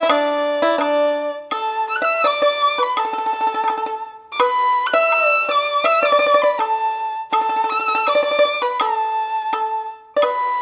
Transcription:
Already playing: E5
0.03 E4
0.09 D4 D5, high woodblock
0.62 E4
0.78 D4 D5, high woodblock, low woodblock
1.51 A4 A5, high woodblock
1.89 E6
1.95 F#6
2.02 E5 E6
2.24 D5 D6, high woodblock, low woodblock
2.42 D5 D6
2.78 B4 B5
2.97 A4 A5, high woodblock
3.05 A4
3.13 A4
3.18 A4
3.26 A4
3.33 A4
3.41 A4
3.47 A4
3.54 A4
3.64 A4
3.68 A4, high woodblock, low woodblock
3.78 A4
3.86 A4
4.32 D6
4.39 B4 B5, high woodblock
4.86 F#6
4.93 E5 E6
5.12 high woodblock, low woodblock
5.27 D5
5.49 D5 D6
5.84 E5 E6, high woodblock
6.03 D5 D6
6.12 D5
6.19 D5
6.26 D5
6.34 D5
6.42 D5 B5
6.59 A4 A5, high woodblock, low woodblock
7.32 A4 A5, high woodblock
7.41 A4
7.49 A4
7.56 A4
7.64 A4
7.70 A4 E6
7.79 A4
7.88 A4
7.95 A4
8.07 D5 D6, high woodblock, low woodblock
8.15 D5
8.23 D5 D6
8.31 D5
8.39 D5
8.45 D5
8.62 B4 B5
8.80 A4 A5, high woodblock
9.53 A4, high woodblock, low woodblock
10.16 D5
10.22 B4 B5, high woodblock

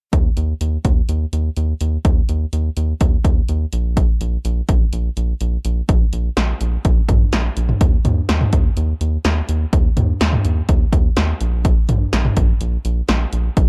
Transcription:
0.13 D#2, kick, closed hi-hat
0.37 D#2, closed hi-hat
0.61 D#2, closed hi-hat
0.85 D#2, kick, closed hi-hat
1.09 D#2, closed hi-hat
1.33 D#2, closed hi-hat
1.57 D#2, closed hi-hat
1.81 D#2, closed hi-hat
2.05 D#2, kick, closed hi-hat
2.29 D#2, closed hi-hat
2.53 D#2, closed hi-hat
2.77 D#2, closed hi-hat
3.01 D#2, kick, closed hi-hat
3.25 D#2, kick, closed hi-hat
3.49 D#2, closed hi-hat
3.73 A#1, closed hi-hat
3.97 kick, closed hi-hat
4.21 A#1, closed hi-hat
4.45 A#1, closed hi-hat
4.69 A#1, kick, closed hi-hat
4.93 A#1, closed hi-hat
5.17 A#1, closed hi-hat
5.41 A#1, closed hi-hat
5.65 A#1, closed hi-hat
5.89 A#1, kick, closed hi-hat
6.13 A#1, closed hi-hat
6.37 A#1, snare, closed hi-hat
6.61 A#1, closed hi-hat
6.85 A#1, kick, closed hi-hat
7.09 A#1, kick, closed hi-hat, mid tom
7.33 A#1, snare, closed hi-hat
7.57 A#1, closed hi-hat
7.69 mid tom
7.81 D#2, kick, closed hi-hat
8.05 D#2, closed hi-hat, mid tom
8.29 D#2, snare, closed hi-hat
8.41 mid tom
8.53 D#2, kick, closed hi-hat
8.77 D#2, closed hi-hat
9.01 D#2, closed hi-hat
9.25 D#2, snare, closed hi-hat
9.49 D#2, closed hi-hat
9.73 D#2, kick, closed hi-hat
9.97 D#2, closed hi-hat, mid tom
10.21 D#2, snare, closed hi-hat
10.33 mid tom
10.45 D#2, closed hi-hat
10.69 D#2, kick, closed hi-hat
10.93 D#2, kick, closed hi-hat
11.17 D#2, snare, closed hi-hat
11.41 A#1, closed hi-hat
11.65 kick, closed hi-hat
11.89 A#1, closed hi-hat, mid tom
12.13 A#1, snare, closed hi-hat
12.25 mid tom
12.37 A#1, kick, closed hi-hat
12.61 A#1, closed hi-hat
12.85 A#1, closed hi-hat
13.09 A#1, snare, closed hi-hat
13.33 A#1, closed hi-hat
13.57 A#1, kick, closed hi-hat

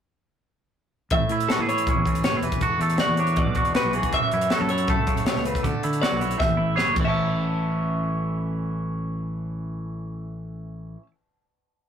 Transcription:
1.10 A1 A2 E5, kick, closed hi-hat
1.29 A2 E4, closed hi-hat
1.40 closed hi-hat
1.49 E3 F#4 A4, snare, closed hi-hat
1.59 A2 G#4
1.69 E4 C#5, closed hi-hat
1.78 closed hi-hat
1.87 C#4, kick, closed hi-hat
1.96 E2
2.06 A1 A2, kick, closed hi-hat
2.15 closed hi-hat
2.24 C#4 C#5, snare, closed hi-hat
2.32 F#1 E4
2.42 E1 E3 B4, closed hi-hat
2.52 kick, closed hi-hat
2.61 F#4 A4, kick, closed hi-hat
2.79 E2 A3 A4, closed hi-hat
2.90 closed hi-hat
2.98 F#4 D5, snare, closed hi-hat
3.08 E2
3.17 D4 C#5, closed hi-hat
3.27 closed hi-hat
3.36 B2 D5, kick, closed hi-hat
3.46 B1
3.55 E1 F#4, kick, closed hi-hat
3.65 closed hi-hat
3.75 F#4 B4, snare, closed hi-hat
3.85 B1
3.93 E3 G#4, closed hi-hat
4.03 kick, closed hi-hat
4.12 F#1 F#2 E5, kick, closed hi-hat
4.31 F#2 E4, closed hi-hat
4.41 closed hi-hat
4.50 F#3 F#4 A4, snare, closed hi-hat
4.61 F#2 A4
4.69 E4 C#5, closed hi-hat
4.78 closed hi-hat
4.88 A3 A4, kick, closed hi-hat
4.98 C#2
5.07 F#1 C#3, kick, closed hi-hat
5.17 closed hi-hat
5.26 B2 C#5, snare, closed hi-hat
5.36 C#2, snare
5.45 C#3 B4, closed hi-hat
5.55 kick, closed hi-hat
5.63 D2 D3 A4, kick, closed hi-hat
5.83 D3 E4, closed hi-hat
5.93 closed hi-hat
6.02 F#3 F#4 D5, snare, closed hi-hat
6.12 B1
6.20 E4 C#5, closed hi-hat
6.31 closed hi-hat
6.38 A1 A2 E5, kick, snare
6.49 E2
6.57 A1 E4
6.76 F#1 E3 G#4 C#5, snare
6.94 A1 A2, kick, crash
7.00 E3 C#5
7.05 C#4 E5
7.09 E4 A5

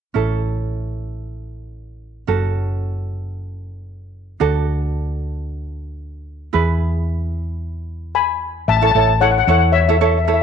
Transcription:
0.14 A1 C#4 E4 A4
2.27 F#1 C#4 F#4 A4
4.40 D2 D4 F#4 A4
6.53 E2 E4 G#4 B4
8.15 G#5 B5
8.68 A1 E5 A5
8.77 A5
8.81 E4 A4 C#5 A5
8.91 A1 E4 A4 A5
8.96 C#5 A5
9.07 A5
9.21 E4 A4 C#5 F#5
9.31 F#5
9.38 F#5
9.44 E2 F#5
9.48 E4 A4 C#5 F#5
9.58 F#5
9.72 C#5 E5
9.81 E5
9.88 E4 A4 C#5 E5
9.96 E5
10.01 E4 A4 C#5 E5
10.11 E5
10.18 E5
10.25 E4 A4 C#5 E5
10.34 E5

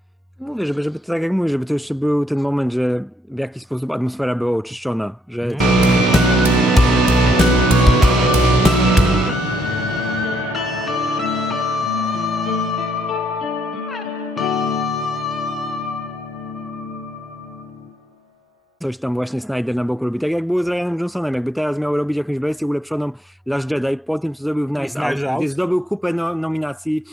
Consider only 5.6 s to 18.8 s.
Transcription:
Already playing: B1 B2 F#3 B3 D4 A4 D6
5.68 D6
5.77 D6
5.83 D6, ride
5.93 D6
6.00 D6
6.08 D6
6.14 B1 F#5 F#6, snare, ride
6.45 A5, ride
6.54 A5
6.61 A5
6.69 A5
6.75 B1 B2 F#3 B3 B4 A5 D6, kick, ride
6.83 A5
6.90 A5
6.97 A5
7.05 B1 A5, ride
7.12 A5
7.20 A5
7.27 A5
7.35 B1 A5
7.39 F#5 D6, snare, ride
7.70 B1 C#5 F#6, ride
7.87 kick
8.01 B1 B2 F#3 B3 D5, kick, ride
8.11 D5
8.19 D5
8.26 D5
8.34 B1 D5, ride
8.65 B1 E5 D6, snare, ride
8.75 E5
8.82 E5
8.91 E5
8.97 G1 E5 F#6, kick, ride
9.06 E5
9.14 E5
9.24 E5
9.29 D2 F#5
9.60 A2
9.92 A2
10.23 A3
10.55 E4 A5
10.87 D3 D5
11.18 A2 E5
11.50 D3 D5
11.82 A2
12.14 E3
12.46 A3
12.78 E4
13.09 A4
13.41 D4
13.73 A3
14.05 D4
14.36 D2 A2 D3 A3 D5
14.40 F#4

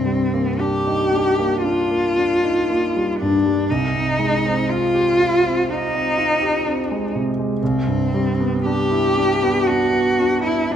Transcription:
Already playing: C2 G2 C4
0.05 G3
0.34 A#3
0.60 D4 G4
0.87 D#4
1.14 D4
1.39 A#3
1.64 D4 F4
1.91 A#3
2.18 D4
2.44 D#4
2.69 A#3
2.96 G3
3.20 G2 D4
3.46 G3
3.70 C2 D#4
3.95 C3
4.19 G#3
4.46 C4
4.69 F4
4.94 G4
5.19 F4
5.44 C4
5.69 D#4 F4
5.95 C4
6.17 F4
6.42 G4
6.66 C4
6.91 G#3
7.15 C3
7.39 G#3
7.63 C2 C4
7.87 G2
8.14 G3
8.40 B3
8.66 D4 G4
8.91 E4
9.18 D4
9.43 B3
9.66 D4 F#4
9.93 B3
10.20 D4
10.44 E4
10.71 B3 D4

